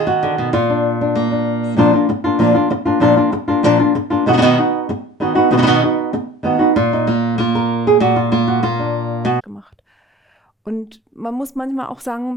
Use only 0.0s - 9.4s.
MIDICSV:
0, 0, Header, 1, 3, 480
1, 0, Start_track
1, 0, Tempo, 311203
1, 821, Time_signature, 4, 2, 24, 8
1, 14512, End_track
2, 0, Start_track
2, 0, Title_t, "Nylon-string guitar"
2, 0, Program_c, 0, 24
2, 0, Note_on_c, 0, 51, 61
2, 0, Note_on_c, 0, 63, 52
2, 0, Note_on_c, 0, 65, 87
2, 105, Note_on_c, 0, 66, 96
2, 175, Note_off_c, 0, 65, 0
2, 350, Note_on_c, 0, 50, 63
2, 585, Note_off_c, 0, 50, 0
2, 592, Note_on_c, 0, 47, 64
2, 805, Note_off_c, 0, 63, 0
2, 812, Note_off_c, 0, 47, 0
2, 818, Note_on_c, 0, 46, 76
2, 821, Note_off_c, 0, 51, 0
2, 821, Note_on_c, 0, 65, 89
2, 824, Note_off_c, 0, 66, 0
2, 1074, Note_on_c, 0, 62, 47
2, 1542, Note_off_c, 0, 62, 0
2, 1561, Note_on_c, 0, 62, 51
2, 1782, Note_on_c, 0, 58, 70
2, 2008, Note_off_c, 0, 62, 0
2, 2027, Note_on_c, 0, 62, 45
2, 2706, Note_off_c, 0, 46, 0
2, 2717, Note_off_c, 0, 58, 0
2, 2719, Note_off_c, 0, 62, 0
2, 2724, Note_on_c, 0, 46, 79
2, 2736, Note_off_c, 0, 65, 0
2, 2740, Note_on_c, 0, 53, 79
2, 2745, Note_on_c, 0, 58, 90
2, 2754, Note_on_c, 0, 62, 88
2, 2754, Note_on_c, 0, 65, 84
2, 2965, Note_off_c, 0, 65, 0
2, 2966, Note_off_c, 0, 46, 0
2, 2974, Note_off_c, 0, 53, 0
2, 2977, Note_off_c, 0, 58, 0
2, 2981, Note_off_c, 0, 62, 0
2, 2984, Note_on_c, 0, 65, 51
2, 3001, Note_on_c, 0, 62, 43
2, 3010, Note_on_c, 0, 58, 41
2, 3208, Note_off_c, 0, 58, 0
2, 3215, Note_off_c, 0, 62, 0
2, 3216, Note_off_c, 0, 65, 0
2, 3456, Note_on_c, 0, 65, 59
2, 3474, Note_on_c, 0, 62, 50
2, 3486, Note_on_c, 0, 58, 51
2, 3681, Note_off_c, 0, 58, 0
2, 3686, Note_on_c, 0, 46, 85
2, 3690, Note_on_c, 0, 53, 77
2, 3692, Note_off_c, 0, 62, 0
2, 3693, Note_off_c, 0, 65, 0
2, 3699, Note_on_c, 0, 58, 88
2, 3711, Note_on_c, 0, 62, 90
2, 3712, Note_on_c, 0, 65, 89
2, 3909, Note_off_c, 0, 65, 0
2, 3927, Note_off_c, 0, 62, 0
2, 3928, Note_off_c, 0, 46, 0
2, 3928, Note_on_c, 0, 65, 52
2, 3930, Note_off_c, 0, 53, 0
2, 3935, Note_off_c, 0, 58, 0
2, 3945, Note_on_c, 0, 62, 50
2, 3961, Note_on_c, 0, 58, 39
2, 4158, Note_off_c, 0, 58, 0
2, 4158, Note_off_c, 0, 62, 0
2, 4169, Note_off_c, 0, 65, 0
2, 4403, Note_on_c, 0, 65, 61
2, 4419, Note_on_c, 0, 62, 61
2, 4432, Note_on_c, 0, 58, 49
2, 4629, Note_off_c, 0, 58, 0
2, 4630, Note_on_c, 0, 46, 83
2, 4632, Note_off_c, 0, 62, 0
2, 4640, Note_on_c, 0, 53, 86
2, 4647, Note_off_c, 0, 65, 0
2, 4648, Note_on_c, 0, 58, 83
2, 4650, Note_on_c, 0, 62, 89
2, 4663, Note_on_c, 0, 65, 86
2, 4867, Note_off_c, 0, 65, 0
2, 4881, Note_off_c, 0, 46, 0
2, 4885, Note_off_c, 0, 53, 0
2, 4885, Note_on_c, 0, 65, 53
2, 4886, Note_off_c, 0, 62, 0
2, 4889, Note_off_c, 0, 58, 0
2, 4905, Note_on_c, 0, 62, 46
2, 4914, Note_on_c, 0, 58, 44
2, 5114, Note_off_c, 0, 58, 0
2, 5117, Note_off_c, 0, 65, 0
2, 5118, Note_off_c, 0, 62, 0
2, 5364, Note_on_c, 0, 65, 57
2, 5379, Note_on_c, 0, 62, 53
2, 5395, Note_on_c, 0, 58, 51
2, 5599, Note_off_c, 0, 58, 0
2, 5602, Note_on_c, 0, 46, 81
2, 5608, Note_off_c, 0, 65, 0
2, 5609, Note_off_c, 0, 62, 0
2, 5610, Note_on_c, 0, 53, 87
2, 5618, Note_on_c, 0, 58, 93
2, 5628, Note_on_c, 0, 62, 93
2, 5637, Note_on_c, 0, 65, 82
2, 5829, Note_off_c, 0, 65, 0
2, 5839, Note_off_c, 0, 62, 0
2, 5846, Note_off_c, 0, 46, 0
2, 5847, Note_on_c, 0, 65, 52
2, 5851, Note_off_c, 0, 53, 0
2, 5851, Note_off_c, 0, 58, 0
2, 5857, Note_on_c, 0, 62, 52
2, 5870, Note_on_c, 0, 58, 40
2, 6083, Note_off_c, 0, 58, 0
2, 6087, Note_off_c, 0, 62, 0
2, 6089, Note_off_c, 0, 65, 0
2, 6328, Note_on_c, 0, 65, 65
2, 6341, Note_on_c, 0, 62, 53
2, 6356, Note_on_c, 0, 58, 52
2, 6570, Note_off_c, 0, 65, 0
2, 6574, Note_on_c, 0, 47, 79
2, 6576, Note_off_c, 0, 62, 0
2, 6584, Note_off_c, 0, 58, 0
2, 6587, Note_on_c, 0, 51, 85
2, 6594, Note_on_c, 0, 59, 81
2, 6597, Note_on_c, 0, 63, 87
2, 6605, Note_on_c, 0, 66, 92
2, 6660, Note_off_c, 0, 51, 0
2, 6665, Note_off_c, 0, 59, 0
2, 6671, Note_off_c, 0, 63, 0
2, 6676, Note_off_c, 0, 66, 0
2, 6678, Note_on_c, 0, 51, 55
2, 6683, Note_on_c, 0, 59, 50
2, 6690, Note_on_c, 0, 63, 46
2, 6695, Note_on_c, 0, 66, 52
2, 6729, Note_off_c, 0, 51, 0
2, 6735, Note_off_c, 0, 59, 0
2, 6744, Note_off_c, 0, 63, 0
2, 6748, Note_off_c, 0, 66, 0
2, 6748, Note_on_c, 0, 51, 67
2, 6753, Note_on_c, 0, 59, 60
2, 6762, Note_on_c, 0, 63, 68
2, 6767, Note_on_c, 0, 66, 66
2, 6797, Note_off_c, 0, 47, 0
2, 6800, Note_off_c, 0, 51, 0
2, 6802, Note_off_c, 0, 59, 0
2, 6808, Note_off_c, 0, 63, 0
2, 6816, Note_on_c, 0, 47, 81
2, 6817, Note_off_c, 0, 66, 0
2, 6818, Note_on_c, 0, 51, 80
2, 6820, Note_on_c, 0, 59, 80
2, 6826, Note_on_c, 0, 63, 78
2, 6835, Note_on_c, 0, 66, 81
2, 7045, Note_off_c, 0, 66, 0
2, 7053, Note_off_c, 0, 47, 0
2, 7055, Note_off_c, 0, 51, 0
2, 7056, Note_off_c, 0, 59, 0
2, 7058, Note_off_c, 0, 63, 0
2, 7063, Note_on_c, 0, 66, 48
2, 7075, Note_on_c, 0, 63, 52
2, 7086, Note_on_c, 0, 59, 46
2, 7529, Note_off_c, 0, 59, 0
2, 7536, Note_off_c, 0, 63, 0
2, 7536, Note_off_c, 0, 66, 0
2, 8021, Note_on_c, 0, 51, 51
2, 8029, Note_on_c, 0, 59, 62
2, 8039, Note_on_c, 0, 63, 60
2, 8050, Note_on_c, 0, 66, 60
2, 8238, Note_off_c, 0, 66, 0
2, 8254, Note_off_c, 0, 63, 0
2, 8255, Note_off_c, 0, 51, 0
2, 8256, Note_on_c, 0, 66, 66
2, 8259, Note_off_c, 0, 59, 0
2, 8272, Note_on_c, 0, 63, 53
2, 8286, Note_on_c, 0, 59, 50
2, 8492, Note_off_c, 0, 66, 0
2, 8494, Note_on_c, 0, 47, 87
2, 8495, Note_off_c, 0, 59, 0
2, 8500, Note_off_c, 0, 63, 0
2, 8503, Note_on_c, 0, 51, 79
2, 8513, Note_on_c, 0, 59, 85
2, 8518, Note_on_c, 0, 63, 77
2, 8522, Note_on_c, 0, 66, 81
2, 8534, Note_off_c, 0, 51, 0
2, 8544, Note_off_c, 0, 59, 0
2, 8549, Note_off_c, 0, 63, 0
2, 8553, Note_off_c, 0, 66, 0
2, 8601, Note_on_c, 0, 51, 54
2, 8614, Note_on_c, 0, 59, 60
2, 8616, Note_on_c, 0, 63, 60
2, 8619, Note_on_c, 0, 66, 58
2, 8654, Note_off_c, 0, 51, 0
2, 8660, Note_off_c, 0, 59, 0
2, 8666, Note_off_c, 0, 63, 0
2, 8667, Note_off_c, 0, 66, 0
2, 8673, Note_on_c, 0, 51, 70
2, 8678, Note_on_c, 0, 59, 69
2, 8684, Note_on_c, 0, 63, 73
2, 8686, Note_on_c, 0, 66, 75
2, 8722, Note_off_c, 0, 47, 0
2, 8727, Note_off_c, 0, 51, 0
2, 8732, Note_off_c, 0, 59, 0
2, 8736, Note_off_c, 0, 66, 0
2, 8740, Note_on_c, 0, 47, 84
2, 8741, Note_off_c, 0, 63, 0
2, 8745, Note_on_c, 0, 51, 74
2, 8750, Note_on_c, 0, 59, 78
2, 8755, Note_on_c, 0, 66, 79
2, 8759, Note_on_c, 0, 63, 87
2, 8969, Note_off_c, 0, 66, 0
2, 8974, Note_off_c, 0, 47, 0
2, 8977, Note_off_c, 0, 51, 0
2, 8979, Note_off_c, 0, 59, 0
2, 8979, Note_off_c, 0, 63, 0
2, 8987, Note_on_c, 0, 66, 48
2, 8998, Note_on_c, 0, 63, 49
2, 9015, Note_on_c, 0, 59, 43
2, 9447, Note_off_c, 0, 63, 0
2, 9450, Note_off_c, 0, 59, 0
2, 9457, Note_off_c, 0, 66, 0
2, 9918, Note_on_c, 0, 51, 58
2, 9937, Note_on_c, 0, 59, 59
2, 9943, Note_on_c, 0, 63, 64
2, 9952, Note_on_c, 0, 66, 66
2, 10145, Note_off_c, 0, 66, 0
2, 10162, Note_off_c, 0, 51, 0
2, 10164, Note_off_c, 0, 63, 0
2, 10164, Note_on_c, 0, 66, 61
2, 10172, Note_off_c, 0, 59, 0
2, 10183, Note_on_c, 0, 63, 53
2, 10191, Note_on_c, 0, 59, 50
2, 10405, Note_off_c, 0, 66, 0
2, 10414, Note_off_c, 0, 63, 0
2, 10418, Note_off_c, 0, 59, 0
2, 10427, Note_on_c, 0, 46, 70
2, 10427, Note_on_c, 0, 65, 82
2, 10690, Note_on_c, 0, 63, 69
2, 10904, Note_off_c, 0, 65, 0
2, 10909, Note_on_c, 0, 58, 65
2, 10917, Note_off_c, 0, 63, 0
2, 10933, Note_on_c, 0, 65, 77
2, 11365, Note_off_c, 0, 58, 0
2, 11383, Note_on_c, 0, 58, 67
2, 11391, Note_off_c, 0, 65, 0
2, 11409, Note_on_c, 0, 65, 77
2, 11648, Note_on_c, 0, 70, 85
2, 12115, Note_off_c, 0, 65, 0
2, 12115, Note_off_c, 0, 70, 0
2, 12140, Note_on_c, 0, 68, 84
2, 12313, Note_off_c, 0, 58, 0
2, 12327, Note_off_c, 0, 46, 0
2, 12346, Note_on_c, 0, 46, 75
2, 12347, Note_off_c, 0, 68, 0
2, 12353, Note_on_c, 0, 66, 88
2, 12587, Note_off_c, 0, 66, 0
2, 12589, Note_on_c, 0, 65, 74
2, 12812, Note_off_c, 0, 65, 0
2, 12829, Note_on_c, 0, 58, 68
2, 12836, Note_on_c, 0, 65, 77
2, 13074, Note_on_c, 0, 66, 71
2, 13289, Note_off_c, 0, 58, 0
2, 13295, Note_off_c, 0, 65, 0
2, 13307, Note_off_c, 0, 66, 0
2, 13307, Note_on_c, 0, 58, 64
2, 13314, Note_on_c, 0, 65, 78
2, 13562, Note_on_c, 0, 62, 44
2, 14234, Note_off_c, 0, 58, 0
2, 14241, Note_off_c, 0, 62, 0
2, 14261, Note_off_c, 0, 46, 0
2, 14264, Note_on_c, 0, 47, 75
2, 14266, Note_off_c, 0, 65, 0
2, 14271, Note_on_c, 0, 66, 88
2, 14511, Note_off_c, 0, 66, 0
2, 14512, Note_off_c, 0, 47, 0
2, 14512, End_track
3, 0, Start_track
3, 0, Title_t, "Muted nylon-string guitar strokes"
3, 3221, Note_on_c, 9, 29, 66
3, 3375, Note_off_c, 9, 29, 0
3, 4168, Note_on_c, 9, 29, 67
3, 4322, Note_off_c, 9, 29, 0
3, 5125, Note_on_c, 9, 29, 67
3, 5279, Note_off_c, 9, 29, 0
3, 6095, Note_on_c, 9, 29, 75
3, 6249, Note_off_c, 9, 29, 0
3, 7544, Note_on_c, 9, 29, 68
3, 7698, Note_off_c, 9, 29, 0
3, 9458, Note_on_c, 9, 29, 74
3, 9612, Note_off_c, 9, 29, 0
3, 14512, End_track
0, 0, End_of_file